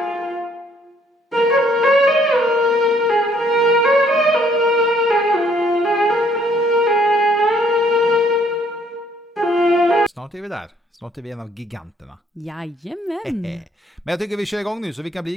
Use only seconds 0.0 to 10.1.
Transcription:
Already playing: F4
1.33 A#4
1.51 C#5
1.57 A#4
1.83 C#5
2.07 D#5
2.33 A#4
3.09 G#4
3.34 A#4
3.84 C#5
4.10 D#5
4.34 A#4
5.10 G#4
5.34 F4
5.85 G#4
6.10 A#4
6.35 A#4
6.87 G#4
7.39 A#4
9.36 G#4
9.42 F4
9.89 G#4 A#4

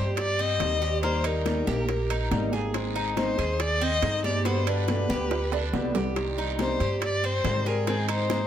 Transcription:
Already playing: G2 G3 C4 G4 C5
0.17 D5, muted steel-string acoustic guitar stroke, high bongo, high conga, high timbale, long guiro
0.39 C4 D#5, high conga
0.60 D#2 C3 D#3 G3 C4 G4, high bongo, low bongo, high conga, high timbale, low timbale, short guiro
0.81 G3 C4 G4, high bongo, short guiro
1.02 D#3 G3 A#3 D#4 G4 C5, high bongo, high conga, high timbale, long guiro
1.24 D#4 A#4, high bongo, high conga, high timbale
1.45 D#3 G3 A#3 D#4 G4, high bongo, high conga, high timbale, low timbale, short guiro
1.67 A#1 A#3 D#4 G4, high bongo, high conga, short guiro
1.88 muted steel-string acoustic guitar stroke, high bongo, high conga, high timbale, long guiro
2.10 D#4, high conga, high timbale
2.31 G#1 D#3 G3 A#3 D#4 G4, high bongo, low bongo, high conga, high timbale, low timbale, short guiro
2.52 A#3 D#4 G4 G#4, high bongo, high conga, short guiro
2.74 D#3 G#3 C4 D#4 G#4, high bongo, high conga, high timbale, long guiro
2.96 D#4, high bongo
3.16 D#3 G#3 C4 D#4 G#4 C5, high bongo, high conga, high timbale, low timbale, short guiro
3.38 D#2 C4 D#4 G#4, high bongo, high timbale, short guiro
3.59 D5, muted steel-string acoustic guitar stroke, high bongo, high conga, high timbale, long guiro
3.81 C4 D#5, high conga
4.02 G2 D#3 G#3 C4 D#4 G#4, high bongo, low bongo, high conga, high timbale, low timbale, short guiro
4.24 C4 D#4 G4 G#4 D5, high bongo, high conga, short guiro
4.45 B2 D3 G3 B3 G4 C5, high bongo, high conga, high timbale, long guiro
4.67 D4 B4, high bongo, high conga, high timbale
4.87 B2 D3 G3 B3 G4, high bongo, high conga, high timbale, low timbale, short guiro
5.09 D2 G3 B3 G4, high bongo, high conga, short guiro
5.30 muted steel-string acoustic guitar stroke, high bongo, high conga, high timbale, long guiro
5.52 D4, high conga, low timbale
5.72 C2 B2 D3 G3 B3 G4, high bongo, low bongo, high conga, low timbale, short guiro
5.94 G3 B3 G4, high bongo, low conga, low timbale, short guiro
6.15 C3 D#3 G3 C4 G4, high bongo, high conga, high timbale, long guiro
6.38 D#4, high bongo, high conga
6.59 C3 D#3 G3 C4 G4 C5, high bongo, high conga, high timbale, low timbale, short guiro
6.80 G2 G3 C4 G4, high bongo, high conga, high timbale, short guiro
7.02 D5, muted steel-string acoustic guitar stroke, high bongo, high conga, high timbale, long guiro
7.23 C4 C5, high conga
7.44 G#2 C3 D#3 G3 C4 G4, high bongo, low bongo, high conga, high timbale, low timbale, short guiro
7.66 G3 C4 G4 G#4 A#4, high bongo, short guiro
7.87 D#3 G#3 C4 D#4 G#4, high bongo, high conga, high timbale, long guiro
8.08 D#4 C5, high bongo, high conga, high timbale
8.29 D#3 G#3 C4 D#4 G#4, high bongo, high conga, high timbale, low timbale, short guiro

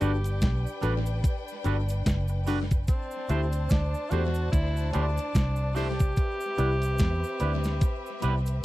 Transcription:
Already playing: D4 G4 B4 G5
0.00 G1 G3 D4 F#4 A4 B4, closed hi-hat, cabasa
0.24 closed hi-hat, cabasa
0.41 B1, kick, snare, closed hi-hat, cabasa
0.67 cabasa
0.81 A1 G3 D4 F#4 A4 B4, closed hi-hat, cabasa
1.06 A4 B4, closed hi-hat, cabasa
1.24 kick, closed hi-hat, cabasa
1.48 cabasa
1.64 G1 G3 D4 F#4 A4 B4, closed hi-hat, cabasa
1.89 closed hi-hat, cabasa
2.06 F#1, kick, snare, closed hi-hat, cabasa
2.28 muted clean electric guitar stroke, cabasa
2.46 G3 D4 F#4 A4 B4, open hi-hat, cabasa
2.71 kick, closed hi-hat, cabasa
2.87 C4 D4 C5 A5, kick, closed hi-hat, cabasa
3.11 cabasa
3.29 D2 A3 D4 E4 G4 A4 C5, closed hi-hat, cabasa
3.52 closed hi-hat, cabasa
3.69 D2 D4, kick, snare, closed hi-hat, cabasa
3.94 cabasa
4.10 E2 A3 D4 E4 F#4 G4 A4 C5, closed hi-hat, cabasa
4.34 closed hi-hat, cabasa
4.52 D2 E4, kick, closed hi-hat, cabasa
4.77 cabasa
4.93 D2 A3 D4 E4 G4 A4 C5, closed hi-hat, cabasa
5.17 closed hi-hat, cabasa
5.35 C2, kick, snare, closed hi-hat, cabasa
5.56 cabasa
5.75 A3 D4 E4 G4 A4 C5, open hi-hat, cabasa
5.99 kick, closed hi-hat, cabasa
6.16 C4 B4 E5, kick, closed hi-hat, cabasa
6.41 cabasa
6.58 C2 B3 E4 G4 B4 D5, closed hi-hat, cabasa
6.82 closed hi-hat, cabasa
6.98 E2, kick, snare, closed hi-hat, cabasa
7.24 cabasa
7.40 D2 B3 E4 G4 B4 D5, closed hi-hat, cabasa
7.64 B4 D5, snare, closed hi-hat, cabasa
7.81 kick, closed hi-hat, cabasa
8.06 cabasa
8.22 C2 B3 E4 G4 B4 D5, closed hi-hat, cabasa
8.46 closed hi-hat, cabasa

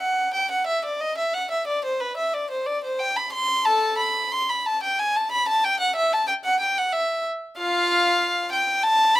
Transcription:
0.00 F#5
0.34 G5
0.51 F#5
0.67 E5
0.85 D5
1.00 D#5
1.17 E5
1.33 F#5
1.51 E5
1.67 D5
1.85 C5
2.00 B4
2.17 E5
2.33 D5
2.50 C5
2.66 D5
2.84 C5
2.99 G5
3.16 B5
3.32 C6
3.65 A4 A5
3.98 B5
4.32 C6
4.49 B5
4.66 A5
4.83 G5
4.99 G#5
5.16 A5
5.31 B5
5.48 A5
5.64 G5
5.80 F#5
5.96 E5
6.13 A5
6.27 G5
6.44 F#5
6.60 G5
6.78 F#5
6.93 E5
7.57 F4 F5
8.52 G5
8.83 A5
9.15 B5

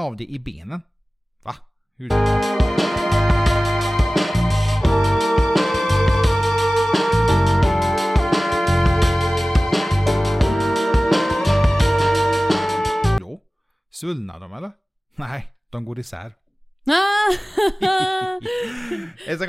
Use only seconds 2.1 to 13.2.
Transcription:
Already playing: G#1 G#3 C4 A#4 D#5 G5 C6
2.10 G#4
2.26 closed hi-hat
2.42 closed hi-hat
2.55 G4
2.60 kick, closed hi-hat
2.64 F4
2.78 snare
2.96 muted fingered electric bass stroke, closed hi-hat
3.11 G#1, closed hi-hat
3.30 kick, closed hi-hat
3.46 kick, closed hi-hat
3.65 closed hi-hat
3.81 closed hi-hat
3.99 kick, closed hi-hat
4.16 snare
4.34 A#1, closed hi-hat
4.50 G#1, open hi-hat
4.68 closed hi-hat
4.83 G1 G3 A#3 E4 G4 A#4 A5 D6, kick, closed hi-hat
4.92 A5
5.04 closed hi-hat
5.20 closed hi-hat
5.38 kick, closed hi-hat
5.55 C5, snare
5.74 muted fingered electric bass stroke, closed hi-hat
5.89 G1, closed hi-hat
6.08 kick, closed hi-hat
6.23 A#4, kick, closed hi-hat
6.43 closed hi-hat
6.58 closed hi-hat
6.76 closed hi-hat
6.93 A#4, snare
7.12 A1, closed hi-hat
7.27 F#1 G3 A#3 E4 A5, closed hi-hat
7.46 closed hi-hat
7.62 F1 G3 D4 F4 A4 G5 C6, kick, closed hi-hat
7.82 closed hi-hat
7.97 closed hi-hat
8.16 F4, kick, closed hi-hat
8.32 snare
8.52 muted fingered electric bass stroke, closed hi-hat
8.67 F1, closed hi-hat
8.86 kick, closed hi-hat
9.01 kick, closed hi-hat
9.20 closed hi-hat
9.37 closed hi-hat
9.55 kick, closed hi-hat
9.72 snare
9.90 G1, closed hi-hat
10.06 G#1 G3 D4 F4 A4, closed hi-hat
10.24 closed hi-hat
10.40 G1 G3 A3 E4 G4 A#4 D5 A#5, kick, closed hi-hat
10.47 A#3
10.60 closed hi-hat
10.76 closed hi-hat
10.94 kick, closed hi-hat
11.11 C5, snare
11.30 muted fingered electric bass stroke, closed hi-hat
11.41 C#5, closed hi-hat
11.46 G1 D5, snare
11.64 kick, closed hi-hat
11.79 A#4, kick, closed hi-hat
11.98 snare, closed hi-hat
12.14 closed hi-hat
12.32 closed hi-hat
12.50 A4, snare
12.69 closed hi-hat
12.85 muted fingered electric bass stroke, closed hi-hat
13.04 A1 G4, closed hi-hat

